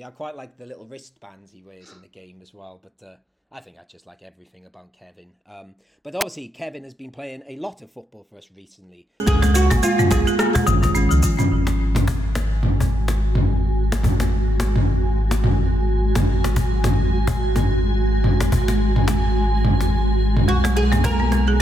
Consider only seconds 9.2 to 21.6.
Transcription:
9.26 9.72 C#2 medium
9.26 9.41 G#3 medium
9.26 9.56 G#4 loud
9.26 kick loud
9.26 mid tom medium
9.26 shaker soft
9.42 9.53 G#3 loud
9.42 cajon slap medium
9.42 shaker soft
9.54 9.70 G#3 medium
9.54 9.83 F#4 medium
9.54 shaker medium
9.70 9.81 G#1 loud
9.70 9.82 A#3 loud
9.70 cajon bass medium
9.70 cajon slap medium
9.70 shaker soft
9.83 9.92 G#3 loud
9.83 10.12 F4 medium
9.83 shaker soft
9.99 10.10 B3 loud
9.99 mid tom medium
9.99 shaker soft
10.11 10.24 B1 medium
10.11 10.25 G#3 medium
10.11 11.19 G#4 medium
10.11 kick loud
10.11 cajon slap medium
10.11 shaker medium
10.27 10.34 G#4 loud
10.27 shaker soft
10.39 10.54 A#3 medium
10.39 cross-stick medium
10.39 shaker soft
10.55 10.66 G#3 loud
10.55 cajon bass medium
10.55 shaker soft
10.67 11.07 G#1 loud
10.67 10.81 D#3 loud
10.67 mid tom medium
10.67 shaker medium
10.83 10.94 D#3 medium
10.83 kick medium
10.83 cajon slap medium
10.83 shaker soft
10.95 11.10 C#4 medium
10.95 shaker soft
11.11 11.21 C#2 medium
11.11 11.22 F3 medium
11.11 shaker soft
11.23 11.38 F4 medium
11.23 kick medium
11.23 shaker medium
11.39 11.50 C#4 medium
11.39 mid tom medium
11.39 shaker soft
11.51 20.46 G#1 medium
11.51 21.61 G#3 medium
11.51 20.45 F#4 medium
11.51 21.61 G#5 medium
11.67 cajon slap medium
11.95 cajon slap medium
11.95 mid tom medium
12.08 cajon bass medium
12.35 cajon slap medium
12.63 mid tom medium
12.80 cajon bass medium
13.08 cajon slap medium
13.35 mid tom medium
13.92 cajon slap medium
14.03 cajon bass medium
14.03 mid tom medium
14.20 cajon slap medium
14.60 cajon slap medium
14.76 mid tom medium
15.31 cajon slap medium
15.44 mid tom medium
16.15 cajon slap medium
16.15 mid tom medium
16.44 cajon slap medium
16.56 cajon bass medium
16.84 cajon slap medium
16.84 mid tom medium
17.27 cajon bass medium
17.56 cajon slap medium
17.56 mid tom medium
18.24 mid tom medium
18.40 cajon slap medium
18.52 cajon bass medium
18.68 cajon slap medium
18.96 mid tom medium
19.08 cajon slap medium
19.65 mid tom medium
19.81 cajon slap medium
20.37 mid tom medium
20.48 21.61 B1 medium
20.48 20.63 G#3 medium
20.48 21.61 D#4 medium
20.48 20.56 F#4 medium
20.64 20.75 G#3 medium
20.64 cajon slap medium
20.76 20.91 G#3 medium
20.76 20.84 G#4 medium
20.92 21.03 A#3 medium
20.92 cajon slap medium
20.92 mid tom medium
21.04 21.13 G#3 medium
21.04 21.60 A#4 medium
21.04 cajon bass medium
21.20 21.32 B3 medium
21.32 21.47 G#3 medium
21.32 cajon slap medium
21.48 21.55 G#4 medium

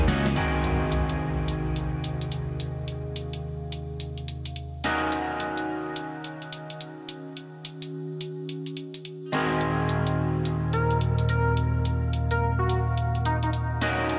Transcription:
0.00 0.31 D#3 medium
0.00 0.32 C#4 medium
0.00 0.32 F#4 medium
0.08 0.34 C#2 loud
0.08 0.26 A#3 medium
0.08 0.26 C#4 medium
0.08 0.26 D#4 medium
0.08 0.26 F#4 loud
0.08 snare medium
0.08 open hi-hat medium
0.26 snare medium
0.26 open hi-hat soft
0.35 4.81 D#2 medium
0.35 4.81 C3 medium
0.35 4.82 D#3 medium
0.35 4.81 A#3 medium
0.35 4.82 C4 medium
0.35 2.58 F#4 medium
0.35 4.82 F#4 medium
0.35 4.81 G#4 medium
0.35 4.82 G#4 medium
0.35 4.82 A#4 medium
0.35 closed hi-hat medium
0.35 impact medium
0.64 closed hi-hat medium
0.92 closed hi-hat medium
1.10 closed hi-hat medium
1.48 closed hi-hat medium
1.76 closed hi-hat medium
2.04 closed hi-hat medium
2.21 closed hi-hat medium
2.32 closed hi-hat medium
2.60 4.83 F5 medium
2.60 closed hi-hat medium
2.88 closed hi-hat medium
3.16 closed hi-hat medium
3.33 closed hi-hat medium
3.72 closed hi-hat medium
4.00 closed hi-hat medium
4.18 closed hi-hat soft
4.28 closed hi-hat medium
4.45 closed hi-hat medium
4.56 closed hi-hat medium
4.84 9.29 D#3 medium
4.84 9.29 C#4 medium
4.84 9.31 C#4 medium
4.84 9.31 D#4 medium
4.84 11.53 F#4 medium
4.84 9.31 F#4 medium
4.84 9.31 A#4 medium
4.84 closed hi-hat medium
5.12 closed hi-hat medium
5.40 closed hi-hat medium
5.58 closed hi-hat medium
5.96 closed hi-hat medium
6.24 closed hi-hat medium
6.42 closed hi-hat soft
6.53 closed hi-hat medium
6.70 closed hi-hat medium
6.81 closed hi-hat medium
7.09 closed hi-hat medium
7.37 closed hi-hat medium
7.65 closed hi-hat medium
7.82 closed hi-hat medium
8.21 closed hi-hat medium
8.49 closed hi-hat medium
8.66 closed hi-hat soft
8.77 closed hi-hat medium
8.94 closed hi-hat medium
9.05 closed hi-hat medium
9.32 13.77 D#2 medium
9.32 13.77 A#2 medium
9.32 13.79 D#3 medium
9.32 13.77 G#3 medium
9.32 13.77 C4 medium
9.32 13.79 C4 medium
9.32 13.79 F#4 medium
9.32 13.79 G#4 medium
9.32 13.79 A#4 medium
9.32 closed hi-hat medium
9.61 closed hi-hat medium
9.89 closed hi-hat medium
10.07 closed hi-hat medium
10.45 closed hi-hat medium
10.73 10.97 A#4 medium
10.73 closed hi-hat medium
10.91 closed hi-hat soft
11.01 closed hi-hat medium
11.18 closed hi-hat medium
11.29 11.53 A#4 medium
11.29 closed hi-hat medium
11.56 13.79 F5 medium
11.56 closed hi-hat medium
11.85 closed hi-hat medium
12.13 closed hi-hat medium
12.31 12.51 A#4 medium
12.31 closed hi-hat medium
12.59 12.79 F#4 medium
12.69 closed hi-hat medium
12.98 closed hi-hat medium
13.15 closed hi-hat soft
13.25 13.37 D#4 medium
13.25 closed hi-hat medium
13.43 13.50 D#4 medium
13.43 closed hi-hat medium
13.53 closed hi-hat medium
13.81 14.18 D#3 medium
13.81 14.18 C#4 medium
13.81 14.18 D#4 medium
13.81 14.18 F#4 medium
13.81 14.18 A#4 medium
13.81 closed hi-hat medium
14.10 closed hi-hat medium

